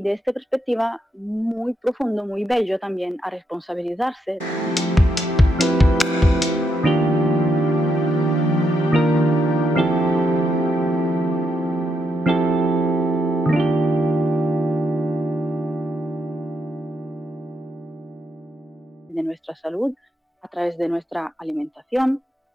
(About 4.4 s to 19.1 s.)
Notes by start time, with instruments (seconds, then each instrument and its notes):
Already playing: synth keys F3 C4 E4 G4 A4, ambient pad F3 A3 C4 E4 G4, downlifter
4.77 closed hi-hat
4.97 kick
5.17 closed hi-hat
5.39 kick
5.59 synth keys F3 C4 E4 G4 B4, closed hi-hat
5.80 kick
6.00 finger snap, closed hi-hat
6.22 kick
6.42 closed hi-hat
6.83 synth keys D#3 A#3 D4 F4 G4, ambient pad D#3 A#3 D4 G4
8.92 synth keys D#3 A#3 D4 F4 A#4
9.76 synth keys F3 C4 E4 G4 A4
12.26 synth keys F3 C4 E4 G4 A4
13.46 synth keys D#3 A#3
13.53 synth keys D4 F4
13.60 synth keys G4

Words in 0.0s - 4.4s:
de esta perspectiva muy profundo, muy bello también a responsabilizarse